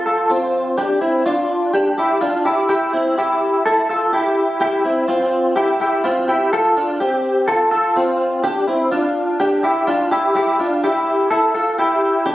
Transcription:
clean electric guitar
0.06 F4 A4
0.30 C4 F4
0.78 D4 G4
1.01 C4 E4
1.26 D4 F4
1.74 D4 G4
1.98 E4 G4
2.21 D4 F4
2.45 E4 G4
2.69 E4 G4
2.93 C4 E4
3.18 E4 G4
3.66 E4 A4
3.89 F4 A4
4.13 E4 G4
4.61 E4 G4
4.84 C4 E4
5.08 C4 F4
5.56 E4 G4
5.81 E4 G4
6.04 C4 F4
6.28 E4 G4
6.53 F4 A4
6.77 D4 F4
7.00 C4 G4
7.48 F4 A4
7.71 F4 A4
7.96 C4 F4
8.44 D4 G4
8.67 C4 E4
8.91 D4 F4
9.40 D4 G4
9.63 E4 G4
9.87 D4 F4
10.11 E4 G4
10.35 E4 G4
10.59 D4 F4
10.84 E4 G4
11.31 E4 A4
11.54 F4 A4
11.78 E4 G4
12.26 D4 G4

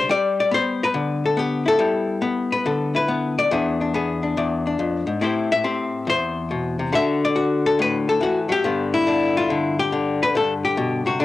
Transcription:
hollow-body jazz guitar
Already playing: G4
0.09 G3 D5
0.40 D5
0.51 B3 C5
0.83 A#4 B4
0.94 D3
1.26 A4
1.37 B3 G4
1.66 E4 A4
1.79 G3 E4
2.22 B3
2.52 B4
2.66 D3 A4
2.95 E4 B4
3.08 B3
3.39 D5
3.51 E2 B3 D4 G#4
3.81 D4
3.94 B3 G#4
4.23 D4
4.37 E2 D5
4.67 D4
4.79 F2
5.07 G#2
5.21 A2 C4 E4 G4 C5
5.52 E5
5.64 C4 G4
6.07 E2 C5
6.51 B2
6.79 C3
6.93 D3 F#4 A4 E5
7.25 D5
7.36 F#4
7.66 A4
7.79 A2 B4
8.09 A4
8.21 E3 F#4
8.49 F#3 G4
8.64 G2 D3 B3
8.94 E4
9.07 D3 D4
9.37 F4
9.50 D3
9.79 G4
9.92 D3
10.23 B4
10.35 G2 A4
10.65 G4
10.77 B2
11.06 C3 F#4
11.20 D3 D4

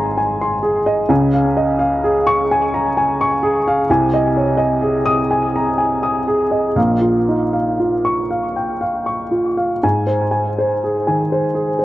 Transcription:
upright piano
Already playing: G#1 G#2 G#4 C#5 D#5 G#5 A#5 C6
0.18 G#5
0.41 C6
0.63 G#4
0.86 D#5
1.09 C#2 C#3 G#5
1.34 F5
1.57 D#5
1.79 F5
2.04 G#4
2.27 C#6
2.51 G#5
2.74 A#5
2.97 G#5
3.21 C#6
3.43 G#4
3.68 F5
3.90 C2 C3 G#5
4.14 D#5
4.37 C#5
4.57 D#5
4.82 G#4
5.06 D#6
5.31 G#5
5.56 A#5
5.78 G#5
6.03 D#6
6.28 G#4
6.51 D#5
6.76 A#1 A#2 F5
7.01 F4
7.29 D#4
7.53 F5
7.80 F4
8.05 C#6
8.31 F5
8.56 G5
8.81 F5
9.06 C#6
9.31 F4
9.57 F5
9.83 G#2 G#5
10.07 C5
10.31 G#5
10.58 C5
10.84 G#4
11.07 D#3 G#5
11.32 C5
11.55 G#4
11.79 C5

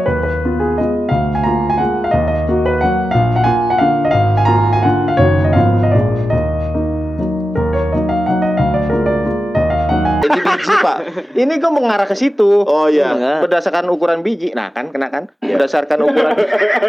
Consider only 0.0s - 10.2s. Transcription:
grand piano
0.06 D#2 B4
0.23 B4
0.45 B3 F4
0.60 G#4
0.78 G#3 B3 F4 D#5
1.09 D2 F5
1.35 G#5
1.44 A#3 F4 A#5
1.70 G#5
1.78 G#3 A#3 F4 F#5
2.04 F5
2.11 D#2 D#5
2.28 D#5
2.48 A#3 F#4
2.66 B4
2.81 F#3 A#3 F#4 F#5
3.11 A#1 F5
3.36 F#5
3.44 A#3 F4 G#5
3.70 F#5
3.78 D3 A#3 F4 F5
4.05 D#5
4.11 G#1 F5
4.37 G#5
4.45 A#3 F4 A#5
4.73 G#5
4.83 D3 A#3 F4 F#5
5.08 F5
5.17 F#1 D#3 A#3 F#4 C#5
5.44 D#5
5.53 G#1 F3 B3 F4 F5
5.83 D#5
5.92 A#1 G#3 A#3 F4 D5
6.30 D#2 D#5
6.74 A#3 D#4
7.19 F#3 A#3 D#4
7.55 D#2 A#4
7.73 C#5
7.92 F#3 A#3 D#4 D#5
8.09 F5
8.26 F#3 A#3 D#4 F#5
8.42 D#5
8.57 D2 F5
8.74 D5
8.90 G#3 A#3 F4 A#4
9.06 D5
9.25 G#3 A#3 F4
9.55 D#2 D#5
9.70 F5
9.89 F#3 A#3 D#4 F#5
10.05 G#5

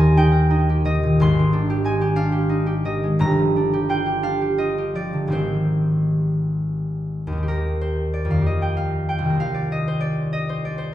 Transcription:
harp
Already playing: D#1 D#2 D#3 A#3 C4 D#4 G4 C5 G#5 C6
0.00 A#4
0.17 D#4 G5
0.32 A#4
0.51 D#4
0.69 G4
0.85 D#3 D#5
1.03 A#2
1.20 G#1 G#2 C6
1.39 D#3
1.53 D4
1.70 G4
1.84 D#4 G#5
2.01 G4
2.16 D4 F5
2.32 G4
2.49 D#4
2.66 G4
2.85 D#3 D#5
3.04 G#3
3.19 G1 G2 A#5
3.39 F3
3.56 D4
3.73 G4
3.89 F4 G5
4.06 G4
4.23 D4 F5
4.41 G4
4.58 F4 D#5
4.78 G4
4.95 F3 D5
5.13 D3
5.27 G#2 D#3 C4 G4
5.32 G#1 C5
7.27 D#2
7.32 D#3
7.38 C4
7.43 G4
7.48 A#4
7.81 C5
8.14 D5
8.25 F2
8.30 D#3 F5
8.35 A#3
8.41 G4
8.46 D#5
8.62 G5
8.77 F5
9.09 G5
9.19 C2
9.25 D#3
9.30 A#3
9.35 F4
9.40 F5
9.54 D5
9.72 D#5
9.88 C5
10.01 D5
10.33 D#5
10.49 C5
10.65 D5
10.78 C5

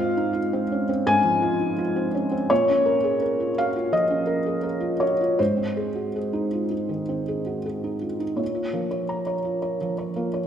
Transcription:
felt piano
Already playing: G#2 C4 F5
0.00 F4
0.17 D#4
0.33 F4
0.53 C4
0.72 C#4
0.89 C4
1.07 G#2 G#5
1.24 F3
1.42 F4
1.61 D#4
1.78 F4
1.96 C4
2.15 C#4
2.32 C4
2.50 A#2 C#5
2.69 C#4
2.86 A#4
3.04 G#4
3.22 A#4
3.40 F4
3.58 F#4 F5
3.76 F4
3.92 F3 D#5
4.10 C#4
4.27 A#4
4.46 G#4
4.63 A#4
4.80 F4
5.00 F#4 C#5
5.21 F4
5.39 G#2 C5
5.57 C4
5.77 G#4
5.95 F#4
6.16 G#4
6.33 D#4
6.53 F4
6.71 D#4
6.89 D#3
7.09 C4
7.28 G#4
7.46 F#4
7.66 G#4
7.84 D#4
8.01 F4
8.20 D#4
8.36 A#2 C#5
8.54 F4
8.73 F3 A#3
8.91 C#5
9.09 A#5
9.27 C#5
9.44 F4
9.62 C#5
9.81 F3 F4
9.98 C#5
10.16 A#3 F4
10.34 C#5

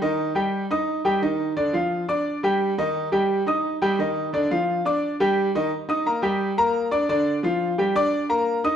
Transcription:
grand piano
0.02 D#3 D#4 D#5
0.35 G3 G4 G5
0.71 D#4 D#5 D#6
1.05 G3 G4 G5
1.22 D#3 D#4 D#5
1.56 D3 D4 D5
1.73 F3 F4 F5
2.09 D4 D5 D6
2.43 G3 G4 G5
2.78 D#3 D#4 D#5
3.12 G3 G4 G5
3.47 D#4 D#5 D#6
3.82 G3 G4 G5
3.99 D#3 D#4 D#5
4.33 D3 D4 D5
4.51 F3 F4 F5
4.85 D4 D5 D6
5.20 G3 G4 G5
5.55 D#3 D#4 D#5
5.89 D#4 D#5 D#6
6.06 A#3 A#4 A#5
6.22 G3 G4 G5
6.58 A#3 A#4 A#5
6.91 D4 D5 D6
7.09 D3 D4 D5
7.43 F3 F4 F5
7.78 G3 G4 G5
7.96 D4 D5 D6
8.29 A#3 A#4 A#5
8.64 D#4 D#5 D#6

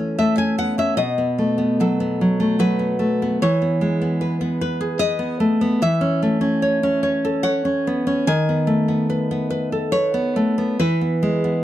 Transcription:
nylon-string guitar
Already playing: E3 A3
0.00 C#4
0.19 A3 E5
0.37 C#4 G#5
0.58 B3 F#5
0.78 C#4 E5
0.97 B2 D#5
1.18 B3
1.38 A3
1.58 B3
1.80 F#3 A4
2.00 B3
2.21 F#3
2.40 A3
2.59 F#3 B4
2.79 B3
2.99 A3
3.22 B3
3.42 E3 C#5
3.62 B3
3.81 G#3
4.02 B3
4.21 B4
4.41 B3
4.61 B4
4.81 G#4
4.99 B4 D#5
5.19 B3
5.40 A3
5.61 B3
5.82 E3 E5
6.01 C#4
6.22 A3
6.41 C#4
6.62 C#5
6.83 C#4
7.03 C#5
7.25 A4
7.43 C#5 F#5
7.65 C#4
7.87 B3
8.07 C#4
8.27 D#3 G#5
8.49 B3
8.67 A3
8.88 B3
9.10 B4
9.31 B3
9.50 B4
9.72 A4
9.92 B4 C#5
10.14 B3
10.36 A3
10.58 B3
10.80 E3 B4
11.01 B3
11.23 G#3
11.44 B3

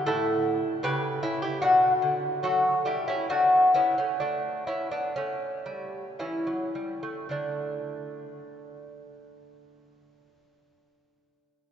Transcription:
lute
0.06 A2 E4 A4
0.83 C#3 G4 B4
1.23 C#4 E4
1.42 E4 G4
1.62 B2 D4 F#4
2.02 D3
2.43 F#3 F#4 A4
2.85 G3 E4 G4
3.08 C#4 E4
3.29 A3 D4 F#4
3.74 B3 C#4 E4
3.98 A3 C#4
4.20 A3 D4
4.67 C#4 E4
4.91 B3 D4
5.16 A3 C#4
5.66 G3
6.19 E3 C#4 E4
6.47 F#3
6.75 G3
7.03 A3
7.29 D3 A3 D4

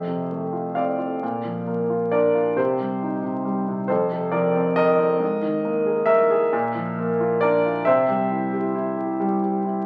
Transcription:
grand piano
Already playing: F2 C5 E5
0.07 C3
0.32 A3
0.53 F4
0.75 C4 D5 F5
0.99 F4
1.23 A#2
1.45 F3
1.67 A#3
1.90 F4
2.12 D4 A#4 D5
2.35 F4
2.56 C3 G4 C5
2.80 G3
3.03 D#4
3.23 C3
3.45 G3
3.68 C3
3.88 F2 A4 C5
4.11 C3
4.32 F3 A#4 D5
4.55 C4
4.76 A#4 D#5
4.98 C4
5.20 G#2
5.42 D#3
5.65 A#3
5.86 G#4
6.06 A#4 E5
6.30 G#4
6.53 A#2
6.75 F3
6.98 A#3
7.20 F4
7.41 D4 A#4 D5
7.65 F4
7.85 C3 C5 E5
8.08 G3
8.31 E4
8.53 G4
8.75 E4
8.97 G4
9.20 G3
9.42 G4
9.64 E4

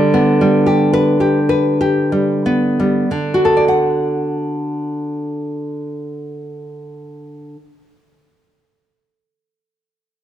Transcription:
nylon-string guitar
Already playing: D3 G3
0.14 B3
0.41 G3
0.66 G4
0.93 B4
1.20 G4
1.49 B4
1.81 G4
2.12 G3
2.46 B3
2.80 G3
3.11 D3
3.34 F#4
3.45 A4
3.57 D5
3.68 F#5

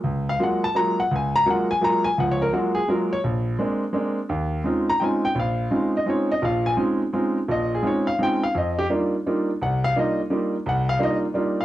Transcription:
grand piano
0.04 C#2
0.29 F5
0.39 F#3 G#3 A#3 F4
0.43 F#5
0.64 A5
0.75 F#3 G#3 A#3 F4 A#5
1.00 F#5
1.11 C#2
1.16 G#5
1.36 A#5
1.46 F#3 G#3 A#3 F4
1.50 F#5
1.71 G#5
1.81 F#3 G#3 A#3 F4 A#5
2.05 G#5
2.18 C#2 F3 F#5
2.32 C#5
2.42 A#4
2.53 F#3 G#3 A#3 F4 F#4
2.75 G#4
2.88 F#3 G#3 A#3 F4 A#4
3.13 C#5
3.24 A#1
3.59 G#3 A#3 C4 D4
3.93 G#3 A#3 C4 D4
4.29 D#2
4.64 G#3 C4 C#4 D#4 F4
4.90 A#5
5.00 G#3 C4 C#4 D#4 F4 G5
5.04 G#5
5.25 G5
5.35 A#1
5.39 F5
5.71 G#3 C4 C#4 D#4 F4
5.97 D#5
6.06 G#3 C4 C#4 D#4 F4 C#5
6.32 D#5
6.42 A#1 A#2 F5
6.66 G#5
6.77 G#3 C4 C#4 D#4 F4
7.13 G#3 C4 C#4 D#4 F4
7.48 A#1 A#2 D#5
7.75 G#4
7.82 G#3 C4 C#4 D#4 F4
7.87 C#5
8.07 F5
8.19 G#3 C4 C#4 D#4 F4
8.23 G5
8.43 F5
8.55 F2 D#5
8.79 G4
8.90 G3 A#3 D4 D#4 F4
9.27 G3 A#3 D4 D#4 F4
9.61 C2 F#5
9.84 F5
9.96 G3 A#3 D4 D#4 F4 D#5
10.30 G3 A#3 D4 D#4 F4
10.66 C2 F#5
10.89 F5
10.99 G3 A#3 D4 D#4 F4
11.03 D#5
11.34 G3 A#3 D4 D#4 F4
11.61 F5

